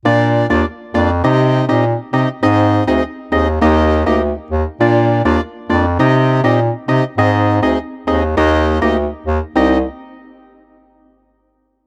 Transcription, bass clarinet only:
\new Staff \with { instrumentName = "Bass clarinet" } { \clef bass \time 4/4 \key c \minor \tempo 4 = 101 bes,8. ees,16 r8 f,8 c8. bes,8 r16 c16 r16 | aes,8. d,16 r8 ees,8 ees,8. d,8 r16 ees,16 r16 | bes,8. ees,16 r8 f,8 c8. bes,8 r16 c16 r16 | aes,8. d,16 r8 ees,8 ees,8. d,8 r16 ees,16 r16 |
c,8 r2. r8 | }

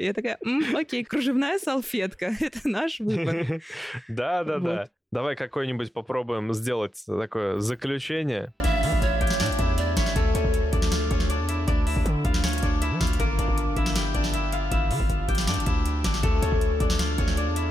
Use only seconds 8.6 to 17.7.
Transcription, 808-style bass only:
\new Staff \with { instrumentName = "808-style bass" } { \clef bass \time 4/4 \key d \minor \tempo 4 = 158 a,,8 e16 a,,16 a,,8 a,,8 a,16 a,,16 e,4 a,,8 | d,8 d,16 d,8. d,4 d,8. e,8. | d,8. d,16 d8 d,4 d,8. f16 d,8 | g,,8 g,,16 g,,8. g,,4 g,,4. |
g,,8 d16 g,,16 g,,8 g,,8 g,16 g,,16 d,4 g,,8 | d,8 d,16 d,8. d,4 d,8. e,8. | }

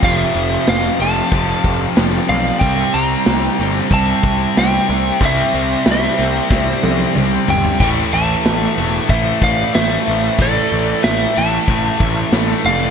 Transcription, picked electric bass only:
\new Staff \with { instrumentName = "Picked electric bass" } { \clef bass \time 4/4 \key c \mixolydian \tempo 4 = 93 f,,8 f,,8 f,,8 f,,8 f,,8 f,,8 f,,8 b,,8 | c,8 c,8 c,8 g,,8 c,8 c,8 c,8 c,8 | c,8 c,8 c,8 c,8 c,8 c,8 c,8 g,,8 | a,,8 a,,8 a,,8 e,,8 a,,8 a,,8 a,,8 a,,8 |
a,,8 a,,8 a,,8 a,,8 a,,8 a,,8 a,,8 f,,8 | }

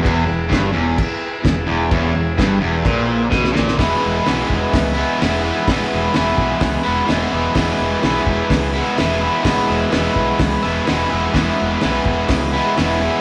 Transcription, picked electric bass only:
\new Staff \with { instrumentName = "Picked electric bass" } { \clef bass \time 4/4 \key e \major \tempo 4 = 127 e,,8 e,,8 g,,8 e,,8 r4 e,,8 e,,8 | e,,8 e,,8 g,,8 e,,8 ais,,4 b,,8 ais,,8 | e,,8 e,,8 b,,8 e,,8 cis,4 e,,4 | a,,8 e,,8 e,,8 b,,8 cis,8 e,,8 e,,8 e,,8 |
e,,8 e,,8 b,,8 e,,8 cis,4 e,,4 | a,,8 e,,8 e,,8 b,,8 cis,8 e,,8 e,,8 e,,8 | e,,8 e,,8 b,,8 e,,8 cis,4 e,,4 | }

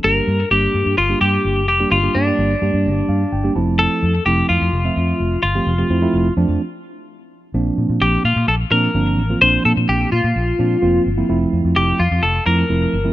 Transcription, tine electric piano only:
<<
  \new Staff \with { instrumentName = "Tine electric piano" } { \time 4/4 \key bes \lydian \tempo 4 = 128 r1 | r2 r8 f''8 g''8 a''8 | r1 | r1 |
r1 | r1 | r1 | }
  \new Staff \with { instrumentName = "Tine electric piano" } { \time 4/4 \key bes \lydian <g bes d' g'>8. r16 <g bes d' g'>4 r16 <g bes d' g'>4 r8 <g bes d' g'>16 | r16 <g bes d' g'>16 <g bes d' g'>16 <g bes d' g'>8 r16 <g bes d' g'>4~ <g bes d' g'>16 r8 <g bes d' g'>16 <f a c' e'>8~ | <f a c' e'>8. r16 <f a c' e'>4 r16 <f a c' e''>4 r8 <f a c' g'>16 | r16 <f a c' g'>16 <f a c' e'>16 <f a c' e'>8 r16 <f a c' d'>8 r2 |
<f bes c' d'>4. r4 <f bes c' d'>16 r16 <f bes c' d'>8 r16 <f bes c' f'>16 | <f bes c' d'>4. r4 <f bes c' d'>16 r16 <f bes c' f'>8 r16 <f bes c' e'>16 | <f a c' e'>4. r4 <f a c' e'>16 r16 <f a c' e'>8 r16 <f a c' e'>16 | }
>>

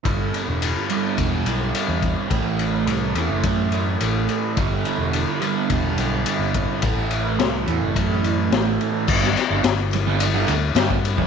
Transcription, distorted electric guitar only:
\new Staff \with { instrumentName = "Distorted electric guitar" } { \clef bass \time 4/4 \key g \major \tempo 4 = 106 <g, d g>4. <g, d g>2~ <g, d g>8 | <a, e a>4. <a, e a>2~ <a, e a>8 | <g, d g>4. <g, d g>2~ <g, d g>8 | <a, e a>4. <a, e a>2~ <a, e a>8 |
<g, d g>16 r8 <g, d g>16 r8. <g, d g>16 r16 <g, d g>16 r8 <g, d g>16 r8 <g, d g>16 | }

